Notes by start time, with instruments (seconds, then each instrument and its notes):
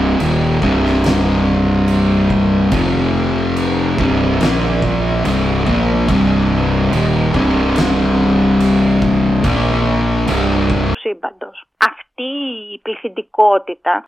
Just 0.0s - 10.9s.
Already playing: fingered electric bass C1, distorted electric guitar C2 G2 C3
0.19 fingered electric bass D#1, distorted electric guitar D#2 A#2 D#3, crash
0.62 fingered electric bass C1, distorted electric guitar C2 G2 C3, kick
0.86 snare
1.04 snare, crash
1.88 crash
2.30 kick
2.71 fingered electric bass F1, distorted electric guitar F2 C3 F3, kick, crash
3.56 crash
3.98 fingered electric bass C1, distorted electric guitar C2 G2 C3, kick
4.40 fingered electric bass A#1, distorted electric guitar A#2 F3 A#3, snare, crash
4.82 kick
5.24 fingered electric bass C1, distorted electric guitar C2 G2 C3, crash
5.66 fingered electric bass A#1, distorted electric guitar A#2 F3 A#3, kick
6.08 fingered electric bass C1, distorted electric guitar C2 G2 C3, kick, crash
6.92 fingered electric bass D#1, distorted electric guitar D#2 A#2 D#3, crash
7.34 fingered electric bass C1, distorted electric guitar C2 G2 C3, kick
7.76 snare, crash
8.60 crash
9.02 kick
9.44 fingered electric bass A#1, distorted electric guitar A#2 F3 A#3, kick, crash
10.27 fingered electric bass C1, distorted electric guitar C2 G2 C3, crash
10.70 kick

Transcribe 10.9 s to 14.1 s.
σύμπαντος. Αυτή η πληθυντικότητα